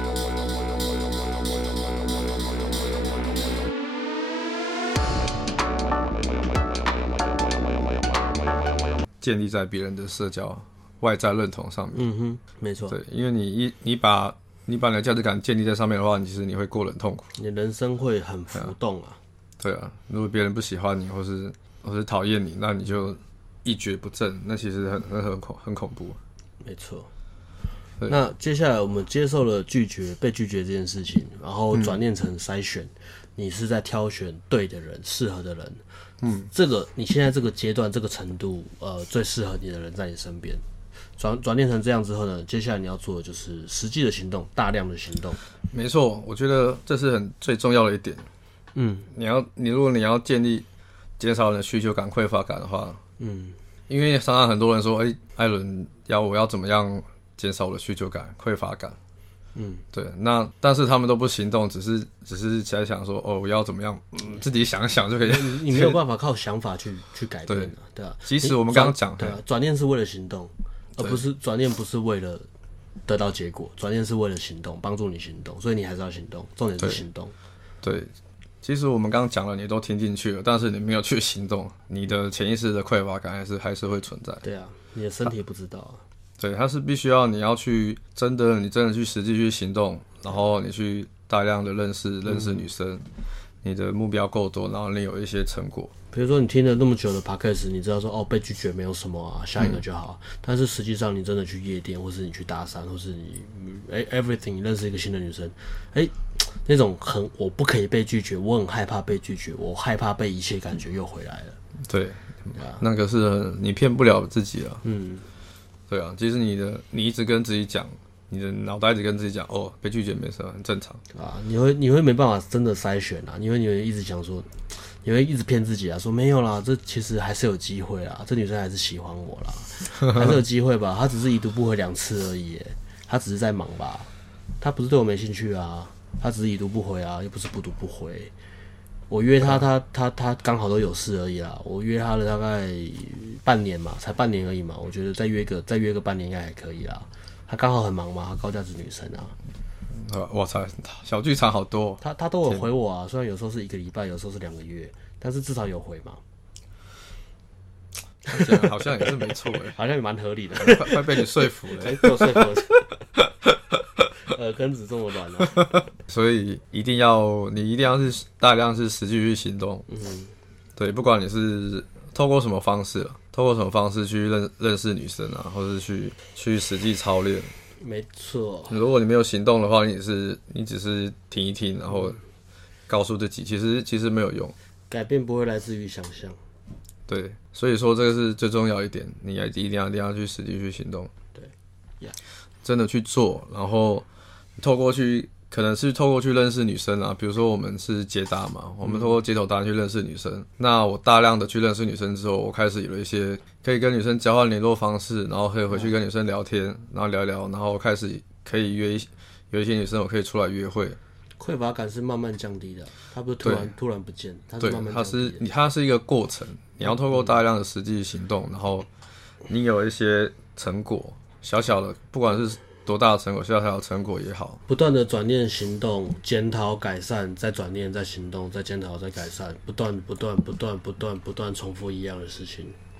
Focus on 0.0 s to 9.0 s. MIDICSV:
0, 0, Header, 1, 8, 480
1, 0, Start_track
1, 0, Key_signature, 2, "minor"
1, 0, Tempo, 638298
1, 1808, Time_signature, 4, 2, 24, 8
1, 6803, End_track
2, 0, Start_track
2, 0, Title_t, "Synth pluck"
2, 0, Program_c, 0, 84
2, 4929, Note_on_c, 0, 76, 97
2, 5390, Note_off_c, 0, 76, 0
2, 5412, Note_on_c, 0, 78, 89
2, 5530, Note_off_c, 0, 78, 0
2, 5556, Note_on_c, 0, 81, 96
2, 5615, Note_off_c, 0, 81, 0
2, 5650, Note_on_c, 0, 81, 84
2, 5745, Note_off_c, 0, 81, 0
2, 6042, Note_on_c, 0, 78, 84
2, 6098, Note_off_c, 0, 78, 0
2, 6133, Note_on_c, 0, 78, 81
2, 6226, Note_off_c, 0, 78, 0
2, 6515, Note_on_c, 0, 78, 87
2, 6803, Note_off_c, 0, 78, 0
2, 6803, End_track
3, 0, Start_track
3, 0, Title_t, "Clav"
3, 0, Program_c, 1, 7
3, 3728, Note_on_c, 1, 73, 103
3, 3729, Note_on_c, 1, 66, 90
3, 3729, Note_on_c, 1, 69, 87
3, 3730, Note_on_c, 1, 62, 93
3, 4172, Note_off_c, 1, 62, 0
3, 4172, Note_off_c, 1, 66, 0
3, 4172, Note_off_c, 1, 69, 0
3, 4172, Note_off_c, 1, 73, 0
3, 4207, Note_on_c, 1, 66, 79
3, 4207, Note_on_c, 1, 69, 80
3, 4208, Note_on_c, 1, 62, 86
3, 4208, Note_on_c, 1, 73, 90
3, 4426, Note_off_c, 1, 62, 0
3, 4426, Note_off_c, 1, 66, 0
3, 4426, Note_off_c, 1, 69, 0
3, 4426, Note_off_c, 1, 73, 0
3, 4447, Note_on_c, 1, 62, 98
3, 4448, Note_on_c, 1, 66, 88
3, 4448, Note_on_c, 1, 69, 88
3, 4449, Note_on_c, 1, 74, 107
3, 4542, Note_off_c, 1, 62, 0
3, 4543, Note_off_c, 1, 66, 0
3, 4543, Note_off_c, 1, 69, 0
3, 4543, Note_off_c, 1, 74, 0
3, 4929, Note_on_c, 1, 62, 93
3, 4929, Note_on_c, 1, 66, 87
3, 4929, Note_on_c, 1, 73, 101
3, 4930, Note_on_c, 1, 69, 88
3, 5079, Note_off_c, 1, 62, 0
3, 5079, Note_off_c, 1, 66, 0
3, 5080, Note_off_c, 1, 69, 0
3, 5080, Note_off_c, 1, 73, 0
3, 5411, Note_on_c, 1, 62, 100
3, 5412, Note_on_c, 1, 66, 86
3, 5412, Note_on_c, 1, 69, 87
3, 5412, Note_on_c, 1, 73, 107
3, 6108, Note_off_c, 1, 62, 0
3, 6108, Note_off_c, 1, 66, 0
3, 6108, Note_off_c, 1, 69, 0
3, 6108, Note_off_c, 1, 73, 0
3, 6128, Note_on_c, 1, 66, 73
3, 6129, Note_on_c, 1, 69, 78
3, 6129, Note_on_c, 1, 73, 94
3, 6130, Note_on_c, 1, 62, 82
3, 6279, Note_off_c, 1, 66, 0
3, 6279, Note_off_c, 1, 69, 0
3, 6279, Note_off_c, 1, 73, 0
3, 6280, Note_off_c, 1, 62, 0
3, 6369, Note_on_c, 1, 62, 88
3, 6370, Note_on_c, 1, 66, 78
3, 6370, Note_on_c, 1, 69, 78
3, 6370, Note_on_c, 1, 73, 96
3, 6463, Note_off_c, 1, 62, 0
3, 6464, Note_off_c, 1, 66, 0
3, 6464, Note_off_c, 1, 69, 0
3, 6464, Note_off_c, 1, 73, 0
3, 6803, End_track
4, 0, Start_track
4, 0, Title_t, "Analog synth pad"
4, 0, Program_c, 2, 89
4, 0, Note_on_c, 2, 59, 82
4, 0, Note_on_c, 2, 69, 71
4, 0, Note_on_c, 2, 71, 73
4, 0, Note_on_c, 2, 78, 90
4, 3696, Note_off_c, 2, 71, 0
4, 3698, Note_off_c, 2, 69, 0
4, 3699, Note_off_c, 2, 59, 0
4, 3723, Note_on_c, 2, 59, 83
4, 3724, Note_on_c, 2, 62, 93
4, 3726, Note_off_c, 2, 78, 0
4, 3727, Note_on_c, 2, 57, 92
4, 6803, Note_off_c, 2, 57, 0
4, 6803, Note_off_c, 2, 59, 0
4, 6803, Note_off_c, 2, 62, 0
4, 6803, End_track
5, 0, Start_track
5, 0, Title_t, "Wobble bass"
5, 0, Program_c, 3, 39
5, 0, Note_on_c, 3, 35, 81
5, 2767, Note_off_c, 3, 35, 0
5, 3728, Note_on_c, 3, 35, 100
5, 3853, Note_off_c, 3, 35, 0
5, 3876, Note_on_c, 3, 35, 98
5, 3953, Note_off_c, 3, 35, 0
5, 4205, Note_on_c, 3, 35, 93
5, 4572, Note_off_c, 3, 35, 0
5, 4596, Note_on_c, 3, 33, 92
5, 4673, Note_off_c, 3, 33, 0
5, 4685, Note_on_c, 3, 35, 101
5, 5392, Note_off_c, 3, 35, 0
5, 5408, Note_on_c, 3, 35, 99
5, 5534, Note_off_c, 3, 35, 0
5, 5559, Note_on_c, 3, 35, 97
5, 6014, Note_off_c, 3, 35, 0
5, 6037, Note_on_c, 3, 35, 103
5, 6253, Note_off_c, 3, 35, 0
5, 6278, Note_on_c, 3, 38, 92
5, 6803, Note_off_c, 3, 38, 0
5, 6803, End_track
6, 0, Start_track
6, 0, Title_t, "Impact"
6, 0, Program_c, 4, 103
6, 3728, Note_on_c, 4, 60, 78
6, 5648, Note_off_c, 4, 60, 0
6, 6803, End_track
7, 0, Start_track
7, 0, Title_t, "Riser"
7, 0, Program_c, 5, 103
7, 0, Note_on_c, 5, 60, 69
7, 3727, Note_off_c, 5, 60, 0
7, 6803, End_track
8, 0, Start_track
8, 0, Title_t, "Drums"
8, 30, Note_on_c, 9, 54, 23
8, 105, Note_off_c, 9, 54, 0
8, 120, Note_on_c, 9, 54, 87
8, 195, Note_off_c, 9, 54, 0
8, 277, Note_on_c, 9, 54, 34
8, 352, Note_off_c, 9, 54, 0
8, 366, Note_on_c, 9, 54, 47
8, 442, Note_off_c, 9, 54, 0
8, 513, Note_on_c, 9, 54, 22
8, 588, Note_off_c, 9, 54, 0
8, 600, Note_on_c, 9, 54, 81
8, 675, Note_off_c, 9, 54, 0
8, 751, Note_on_c, 9, 54, 32
8, 826, Note_off_c, 9, 54, 0
8, 843, Note_on_c, 9, 54, 51
8, 918, Note_off_c, 9, 54, 0
8, 994, Note_on_c, 9, 54, 23
8, 1069, Note_off_c, 9, 54, 0
8, 1091, Note_on_c, 9, 54, 80
8, 1166, Note_off_c, 9, 54, 0
8, 1233, Note_on_c, 9, 54, 35
8, 1308, Note_off_c, 9, 54, 0
8, 1324, Note_on_c, 9, 54, 46
8, 1399, Note_off_c, 9, 54, 0
8, 1477, Note_on_c, 9, 54, 21
8, 1553, Note_off_c, 9, 54, 0
8, 1566, Note_on_c, 9, 54, 75
8, 1641, Note_off_c, 9, 54, 0
8, 1711, Note_on_c, 9, 54, 33
8, 1786, Note_off_c, 9, 54, 0
8, 1800, Note_on_c, 9, 54, 47
8, 1875, Note_off_c, 9, 54, 0
8, 1952, Note_on_c, 9, 54, 24
8, 2027, Note_off_c, 9, 54, 0
8, 2049, Note_on_c, 9, 54, 78
8, 2124, Note_off_c, 9, 54, 0
8, 2201, Note_on_c, 9, 54, 35
8, 2276, Note_off_c, 9, 54, 0
8, 2290, Note_on_c, 9, 54, 53
8, 2365, Note_off_c, 9, 54, 0
8, 2435, Note_on_c, 9, 54, 22
8, 2510, Note_off_c, 9, 54, 0
8, 2527, Note_on_c, 9, 54, 74
8, 2602, Note_off_c, 9, 54, 0
8, 2677, Note_on_c, 9, 54, 35
8, 2753, Note_off_c, 9, 54, 0
8, 3728, Note_on_c, 9, 36, 118
8, 3729, Note_on_c, 9, 42, 67
8, 3729, Note_on_c, 9, 49, 104
8, 3803, Note_off_c, 9, 36, 0
8, 3804, Note_off_c, 9, 42, 0
8, 3804, Note_off_c, 9, 49, 0
8, 3968, Note_on_c, 9, 42, 70
8, 4043, Note_off_c, 9, 42, 0
8, 4118, Note_on_c, 9, 38, 42
8, 4118, Note_on_c, 9, 42, 54
8, 4193, Note_off_c, 9, 38, 0
8, 4193, Note_off_c, 9, 42, 0
8, 4207, Note_on_c, 9, 39, 122
8, 4207, Note_on_c, 9, 42, 73
8, 4282, Note_off_c, 9, 39, 0
8, 4282, Note_off_c, 9, 42, 0
8, 4355, Note_on_c, 9, 42, 53
8, 4431, Note_off_c, 9, 42, 0
8, 4686, Note_on_c, 9, 42, 66
8, 4762, Note_off_c, 9, 42, 0
8, 4836, Note_on_c, 9, 38, 41
8, 4911, Note_off_c, 9, 38, 0
8, 4927, Note_on_c, 9, 42, 37
8, 4928, Note_on_c, 9, 36, 101
8, 5002, Note_off_c, 9, 42, 0
8, 5003, Note_off_c, 9, 36, 0
8, 5077, Note_on_c, 9, 42, 54
8, 5153, Note_off_c, 9, 42, 0
8, 5167, Note_on_c, 9, 39, 112
8, 5242, Note_off_c, 9, 39, 0
8, 5407, Note_on_c, 9, 42, 63
8, 5482, Note_off_c, 9, 42, 0
8, 5557, Note_on_c, 9, 42, 58
8, 5632, Note_off_c, 9, 42, 0
8, 5648, Note_on_c, 9, 42, 69
8, 5724, Note_off_c, 9, 42, 0
8, 6040, Note_on_c, 9, 38, 41
8, 6040, Note_on_c, 9, 42, 53
8, 6115, Note_off_c, 9, 38, 0
8, 6115, Note_off_c, 9, 42, 0
8, 6129, Note_on_c, 9, 39, 127
8, 6129, Note_on_c, 9, 42, 70
8, 6204, Note_off_c, 9, 39, 0
8, 6204, Note_off_c, 9, 42, 0
8, 6279, Note_on_c, 9, 42, 53
8, 6355, Note_off_c, 9, 42, 0
8, 6609, Note_on_c, 9, 42, 72
8, 6685, Note_off_c, 9, 42, 0
8, 6758, Note_on_c, 9, 38, 40
8, 6803, Note_off_c, 9, 38, 0
8, 6803, End_track
0, 0, End_of_file